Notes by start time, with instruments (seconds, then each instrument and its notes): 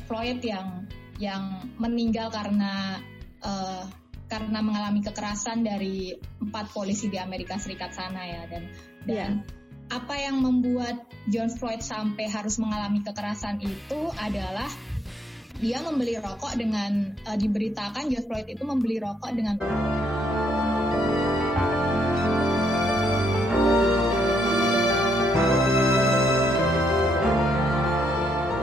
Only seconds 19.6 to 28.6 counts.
Already playing: grand piano E2 G3 E4 F4 G4 C5
19.68 double bass section D2, cello section D2, grand piano D2, trombone section F3 A3, viola section A3 F4, bassoon A3, french horn section D4 F4, violin section F4 F5, oboe D5, flute F6
19.85 grand piano D5
19.99 grand piano A3, violin section G4 G5
20.17 grand piano F4
20.31 grand piano A3, viola section A3 E4, violin section A4 A5
20.48 grand piano D5
20.62 grand piano A3, viola section D4
20.79 grand piano F4
20.93 double bass section E1, cello section E2, viola section G3 D4, violin section B4 B5, grand piano D5
21.09 grand piano A4
21.25 grand piano G4
21.41 grand piano A4
21.55 double bass section F1, grand piano F2, timpani F2, cello section F2, viola section F3 F4, violin section A4 A5
21.72 grand piano D5
21.90 viola section A3, grand piano A3
22.08 grand piano F4
22.16 violin section E6
22.22 viola section G3 D4, grand piano A3, violin section D5 D6
22.40 grand piano D5
22.55 viola section F3, grand piano A3
22.73 grand piano F4
22.86 double bass section G1, cello section G2, viola section A3 D4, grand piano D5
23.03 grand piano A4
23.19 grand piano G4
23.34 grand piano A4
23.49 grand piano A#1, double bass section A#1, cello section A#2, trombone section F3 G3, bassoon G3, viola section G3 G4, french horn section D4 G4, violin section A#4 A#5, oboe D5, flute F6
23.66 grand piano D5
23.82 grand piano G3, viola section F4
23.96 grand piano F4
24.12 viola section F3 F4, bassoon G3, grand piano G3, violin section D5 D6, oboe D5, flute F6
24.29 grand piano D5
24.45 viola section E3, grand piano G3
24.60 grand piano F4
24.74 viola section F3, grand piano D5
24.90 grand piano G4
25.04 viola section G3, grand piano F4
25.20 grand piano G4
25.34 grand piano C2, double bass section C2, cello section C3, timpani C3, trombone section E3 G3, viola section G3 E4, bassoon G3, french horn section C4 E4, oboe C5, violin section E5 E6, flute E6
25.51 grand piano C5
25.66 grand piano G3
25.81 grand piano E4
25.97 grand piano G3, viola section A3 G4
26.13 grand piano C5
26.28 grand piano G3
26.44 grand piano E4
26.59 double bass section E2, cello section E3, viola section G3, bassoon G3, grand piano C5, violin section C5 C6, oboe C5, flute E6
26.75 grand piano G4
26.90 grand piano F4
27.06 grand piano G4
27.22 grand piano D2, double bass section D2, cello section D3, trombone section D3 F3, bassoon F3, viola section F3 F4, french horn section A#3 F4, violin section F4 F5, oboe D5, flute F6
27.38 grand piano A#4
27.54 grand piano F3, violin section G4 G5
27.70 grand piano F4
27.86 grand piano F3, viola section F3, violin section A4 A5
28.02 grand piano A#4
28.18 grand piano F3
28.34 grand piano F4
28.50 double bass section A#1, cello section A#2, bassoon F3, viola section G3 E4, grand piano A#4, violin section A#4 A#5, oboe D5, flute F6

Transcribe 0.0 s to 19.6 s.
Floyd yang yang meninggal karena eh, karena mengalami kekerasan dari empat polisi di Amerika Serikat sana ya dan dan apa yang membuat George Floyd sampai harus mengalami kekerasan itu adalah dia membeli rokok dengan eh, diberitakan George Floyd itu membeli rokok dengan